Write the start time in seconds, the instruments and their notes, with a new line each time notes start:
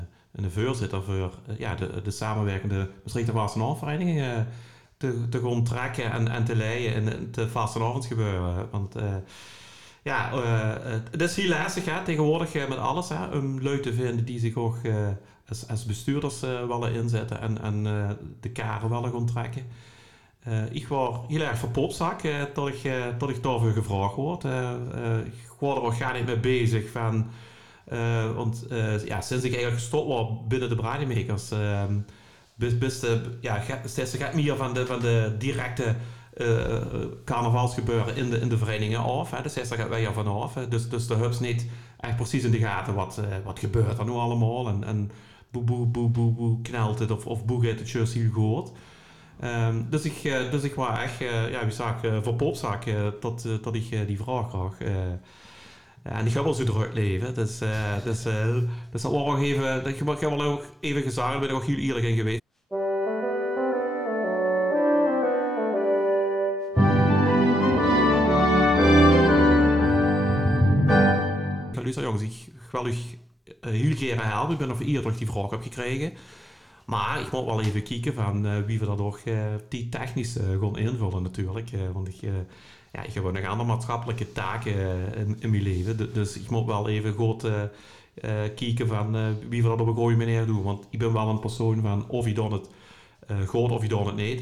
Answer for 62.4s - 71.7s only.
62.71 bassoon G3, clarinet G4, oboe B4, flute D5
63.06 bassoon A3
63.22 bassoon B3
63.56 bassoon C4
63.72 bassoon B3, clarinet D4, oboe A4
64.07 bassoon A3
64.24 bassoon F#3
64.72 bassoon D4, clarinet E4, oboe G4, flute C5
65.07 bassoon C4
65.22 bassoon B3, clarinet D4, oboe F#4, flute D5
65.57 bassoon A3
65.73 bassoon G3, clarinet G4, oboe B4, flute D5
66.76 double bass section G2, timpani G2, bassoon E3, cello section G3, viola section G3 D4, french horn section B3 D4, violin section G4 G5, clarinet B4, oboe D5, flute B5
66.89 viola section B3 G4
67.02 viola section G3 D4
67.09 cello section A3, violin section A4 A5
67.15 viola section B3 G4
67.27 viola section G3 D4, cello section B3, clarinet G4, violin section B4 B5, oboe B4
67.40 viola section B3 G4
67.52 viola section G3 D4
67.60 cello section C4, violin section C5 C6
67.65 viola section B3 G4
67.77 double bass section D2, bassoon D3, viola section F#3 D4, french horn section A3, cello section B3, clarinet F#4, violin section B4 B5, oboe D5, flute D6
67.90 viola section A3 F#4
68.02 viola section F#3 D4
68.10 cello section A3, violin section A4 A5
68.15 viola section A3 F#4
68.27 bassoon D3, cello section F#3, viola section F#3 D4, violin section F#4 F#5, clarinet A4, oboe D5, flute D6
68.40 viola section A3 F#4
68.53 viola section F#3 D4
68.65 viola section A3 F#4
68.77 double bass section E2, bassoon E3, viola section G3 C4, french horn section G3 C4, cello section D4, clarinet G4, oboe C5, violin section D5 D6, flute G6
69.11 cello section C4, violin section C5 C6
69.27 double bass section D2, bassoon D3, viola section F#3 D4, french horn section F#3 D4, cello section B3, clarinet A4, violin section B4 B5, oboe D5, flute F#6
69.63 cello section A3, violin section A4 A5
69.79 double bass section G2, timpani G2, bassoon D3, cello section G3, french horn section B3, viola section B3 D4, violin section G4 G5, clarinet B4, oboe D5, flute G6
69.89 timpani G2
69.97 timpani G2
70.05 timpani G2
70.13 timpani G2
70.21 timpani G2
70.29 timpani G2
70.36 timpani G2
70.45 timpani G2
70.53 timpani G2
70.61 timpani G2
70.69 timpani G2
70.77 timpani G2
70.88 timpani G2, double bass section G2, bassoon D3, cello section G3, viola section B3 D4, french horn section B3 D4, clarinet B4, oboe D5, violin section G5, flute G6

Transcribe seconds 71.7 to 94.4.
Van, luister jongens, ik wil u heel graag helpen. Ik ben of eerder die vraag heb gekregen. Maar ik moet wel even kijken van eh, wie we dat eh, die technisch gaan invullen natuurlijk. Want ik, ja, ik heb ook nog andere maatschappelijke taken in, in mijn leven. Du- Dus ik moet wel even goed kijken van wie we dat op een goede manier doen. Want ik ben wel een persoon van of je doet het eh goed of je doet het niet.